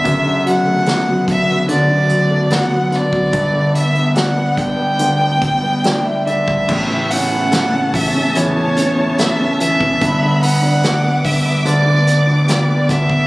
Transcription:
Already playing: D3 E5
0.04 F#1 F#2 F#3 B3, kick, closed hi-hat
0.25 D3
0.46 F#3 F#5, closed hi-hat
0.66 A3
0.86 B3, snare, closed hi-hat
1.08 F#3
1.27 D3 E5, kick, closed hi-hat
1.49 F#3
1.69 D2 D3 D5, closed hi-hat
1.90 D3
2.09 F#3, closed hi-hat
2.30 A3
2.50 B3 F#5, snare, closed hi-hat
2.70 F#3
2.91 D3, snare, closed hi-hat
2.96 D5
3.12 F#3, kick
3.33 G1 G2 B3, kick, closed hi-hat
3.54 D3
3.74 G3 E5, closed hi-hat
3.94 B3, closed hi-hat
4.16 D4 F#5, snare, closed hi-hat
4.36 G3
4.57 D3 G5, kick, closed hi-hat
4.78 G3
4.99 D2 D3, closed hi-hat
5.21 D3
5.41 G3, kick, closed hi-hat
5.63 B3
5.84 D4 G5, snare, closed hi-hat
6.05 G3 E5
6.27 D3 D5 E5, closed hi-hat
6.48 G3, kick
6.67 A1 A2 C#3 A3 B3 A5, kick, crash
6.90 E3
7.10 C#4 F#5, hi-hat pedal, open hi-hat
7.32 E4
7.52 A4, snare, hi-hat pedal, open hi-hat
7.73 C#4
7.94 E3 E5, kick, hi-hat pedal, open hi-hat
8.15 C#4
8.35 E2 E3 C#5, hi-hat pedal, open hi-hat
8.57 E3
8.77 C#4, hi-hat pedal, open hi-hat
8.98 E4
9.18 A4 E5, snare, hi-hat pedal, open hi-hat
9.40 C#4
9.60 E3 E5, hi-hat pedal, open hi-hat
9.81 C#4, kick
10.01 G1 G2 D3 B5, kick, hi-hat pedal, open hi-hat
10.23 D3
10.43 B3 F#5, hi-hat pedal, open hi-hat
10.62 D4
10.83 G4 D6, snare, hi-hat pedal, open hi-hat
11.04 B3
11.25 D3 E5, kick, hi-hat pedal, open hi-hat
11.46 B3
11.65 D2 D3 D5, hi-hat pedal, open hi-hat
11.86 D3
12.07 B3, hi-hat pedal, open hi-hat
12.27 D4
12.47 G4 D5, snare, hi-hat pedal, open hi-hat
12.68 B3
12.89 D3 E5, kick, snare, hi-hat pedal, open hi-hat
13.09 B3, kick

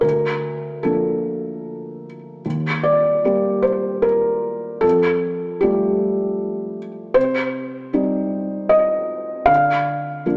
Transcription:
0.01 D2 A#4
0.83 F3 A#3 D4 A4
2.46 D#2
2.83 D5
3.24 G3 A#3 G4
3.62 C5
4.02 A#4
4.81 F2 A4
5.61 G3 A3 F4 G4
7.14 C3 C5
7.93 G3 C4 D#4
8.69 D#5
9.46 D3 F5
10.26 F3 A#3 D4

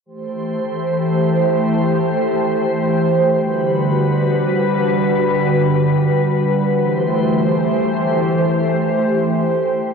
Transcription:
0.06 E3 A3 G4 C5
3.37 D3 G3 F#4 B4
6.68 E3 A3 G4 C5

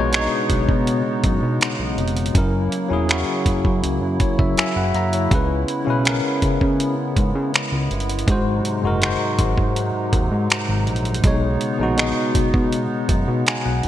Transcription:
Already playing: A#1 B2 C#3 G#3 B3 D#4 C#5
0.11 B2 G#3 D4, finger snap, closed hi-hat
0.16 C#5
0.21 D#4
0.50 B1, kick, closed hi-hat
0.69 B2, kick
0.87 closed hi-hat
1.24 F#2, kick, closed hi-hat
1.42 B2
1.61 finger snap, closed hi-hat
1.79 B1
1.98 F1, closed hi-hat
2.08 closed hi-hat
2.17 closed hi-hat
2.26 closed hi-hat
2.33 F#1 F#3 A#3 C#4 E4, kick, closed hi-hat
2.38 A#4
2.72 closed hi-hat
2.88 E1 F#3 C#4 E4
2.93 G#4
3.08 F#3 C#4 E4, finger snap, closed hi-hat
3.12 F#4
3.46 F#1, kick, closed hi-hat
3.65 F#2, kick
3.83 C#2, closed hi-hat
4.01 F#2
4.20 C#5, kick, closed hi-hat
4.39 F#1 E5, kick
4.58 F#1 E5 G#5, finger snap, closed hi-hat
4.76 F#1 F#5
4.94 F#2 E5 A#5, closed hi-hat
5.13 C#5, closed hi-hat
5.30 C#2 C#3 G#3 B3 C#4 E4, kick, closed hi-hat
5.35 B4
5.68 closed hi-hat
5.85 B1 C#3 C#4 E4
5.90 B4
6.04 C#3 C#4 E4, finger snap, closed hi-hat
6.09 A#4
6.42 C#2, kick, closed hi-hat
6.61 C#3, kick
6.80 closed hi-hat
7.17 G#2, kick, closed hi-hat
7.35 C#3
7.54 finger snap, closed hi-hat
7.72 C#2
7.91 G1, closed hi-hat
8.00 closed hi-hat
8.09 closed hi-hat
8.19 closed hi-hat
8.27 G#1 G#2 C3 F#3 G#3 D#4 F#4, kick, closed hi-hat
8.32 C5
8.65 closed hi-hat
8.82 F#1 G#2 G#3 F#4
8.87 A#4
9.01 G#2 G#3 F#4, finger snap, closed hi-hat
9.06 C5
9.39 G#1, kick, closed hi-hat
9.58 G#2, kick
9.76 closed hi-hat
10.13 D#2, kick, closed hi-hat
10.32 G#2
10.50 finger snap, closed hi-hat
10.69 G#1
10.87 A#1, closed hi-hat
10.96 closed hi-hat
11.05 closed hi-hat
11.14 closed hi-hat
11.22 B1 B2 C#3 G#3 B3 D#4, kick, closed hi-hat
11.27 C#5
11.61 closed hi-hat
11.78 A#1 B2 G#3 D#4
11.83 F#4
11.97 B2 G#3 D#4, finger snap, closed hi-hat
12.01 D#5
12.35 B1, kick, closed hi-hat
12.54 B2, kick
12.73 closed hi-hat
13.09 F#2, kick, closed hi-hat
13.28 B2
13.47 G#5, finger snap, closed hi-hat
13.65 B1 F#5
13.83 F1, closed hi-hat

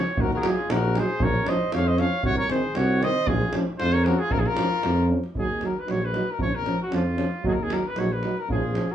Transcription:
Already playing: C#5
0.07 davul high
0.17 D#2 F#4 A#4, davul low
0.32 F4 F#4 A#4, davul high
0.36 F#4 G#4 A#4
0.43 F#3 D#4 F4 G#4, davul high
0.58 davul high
0.70 A#1 F#4 A#4, davul high
0.83 davul high
0.95 F#3 D#4 G#4 C5, davul high
1.10 davul high
1.20 A#1 A#4 C#5, davul low
1.35 davul high
1.45 F3 C#4 C5 D#5, davul high
1.72 F2 C#5 F5, davul high
1.86 C5 D#5
1.98 F3 C#4 C#5 F5, davul high
2.12 davul high
2.23 C2 F#4 C#5, davul low
2.37 A#4 C#5, davul high
2.49 D#3 C4 G#4 C5, davul high
2.75 C2 F#4 C#5, davul high
3.02 D#3 C4 C5 D#5, davul high
3.16 davul high
3.27 A#1 F4 G#4, davul low
3.41 davul high
3.53 F3 C#4, davul high
3.78 F2 F4 C5, davul high
3.93 A#4 C#5
4.05 F3 C#4 F#4 A#4, davul high
4.18 F4 G#4, davul high
4.31 A#1 F4 A#4, davul low
4.39 F4 G#4
4.46 F4 A#4, davul high
4.56 F3 C#4, davul high
4.83 F2, davul high
4.98 davul high
5.09 F3 C#4
5.24 davul high
5.34 D#2 F#3 D#4, davul low
5.39 G#4
5.59 F#3 D#4, davul high
5.66 A#4
5.79 B4
5.85 F#3 D#4, davul high
5.89 A#1 C#5
6.05 B4
6.13 F#3 D#4, davul high
6.27 A#4, davul high
6.39 A#1 F3 C#4 C#5, davul low
6.55 A#4
6.65 F3 C#4, davul high
6.82 F#4
6.91 F2 F3 C#4 F4, davul high
7.16 F3 C#4, davul high
7.32 davul high
7.43 D#2 F#3 D#4 G#4, davul low
7.53 A#4
7.63 G#4
7.69 F#3 D#4 A#4, davul high
7.87 B4
7.96 A#1 F#3 D#4 C#5, davul high
8.12 B4
8.23 F#3 D#4, davul high
8.37 A#4, davul high
8.49 A#1 F3 C#4 F4 G#4, davul low
8.63 davul high
8.75 F3 C#4, davul high
8.90 F#4 A#4, davul high

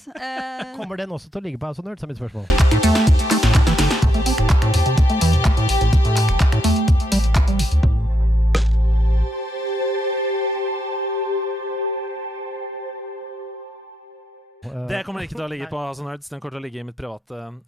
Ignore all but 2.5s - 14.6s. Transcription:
Already playing: G4 C5 A5
2.59 kick, clap, closed hi-hat, ride, shaker
2.71 A2, finger snap, closed hi-hat, high conga, shaker
2.83 E2 A3, open hi-hat, ride, shaker
2.95 snare, closed hi-hat, shaker
3.07 E2 D3, kick, closed hi-hat, ride, high conga, shaker
3.19 closed hi-hat, shaker
3.31 A3, clap, open hi-hat, ride, high conga, shaker
3.43 A1 A2, snare, closed hi-hat, shaker
3.55 A2, kick, snare, clap, closed hi-hat, ride, high conga, shaker
3.67 G1 E3, snare, closed hi-hat, shaker
3.78 G1 D3, snare, open hi-hat, ride, high conga, shaker
3.91 snare, closed hi-hat, shaker
4.02 A1 A2 G4, kick, closed hi-hat
4.14 A3, closed hi-hat
4.26 C4, open hi-hat
4.38 E1 A2, finger snap, closed hi-hat
4.50 kick, clap, closed hi-hat
4.62 A2, finger snap, closed hi-hat
4.74 E2 A2, open hi-hat
4.86 C3, closed hi-hat
4.98 A2, kick, closed hi-hat
5.10 A3, closed hi-hat
5.21 E2 E3, open hi-hat
5.33 A#2, closed hi-hat
5.45 A1 A3, kick, clap, closed hi-hat
5.57 A2, closed hi-hat
5.69 A1, open hi-hat
5.81 A1 A2, closed hi-hat
5.93 A3, kick, closed hi-hat
6.05 A2, closed hi-hat
6.17 clap, open hi-hat
6.29 E1 A1, finger snap, closed hi-hat
6.40 kick, clap, closed hi-hat
6.52 A2, finger snap, closed hi-hat
6.64 E2 A3, open hi-hat
6.76 closed hi-hat
6.88 E2 D3, kick, closed hi-hat
7.00 closed hi-hat
7.12 A1 G3, open hi-hat
7.24 closed hi-hat
7.36 A1, kick, clap, closed hi-hat
7.48 G3, closed hi-hat
7.59 A2, open hi-hat
7.71 D2, closed hi-hat
7.83 A1 A2 G4, kick
7.91 C5
7.98 A5
8.55 cross-stick

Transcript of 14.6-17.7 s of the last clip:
Eh, Det kommer ikke til å ligge på House of Nerds, den kommer til å ligge i mitt private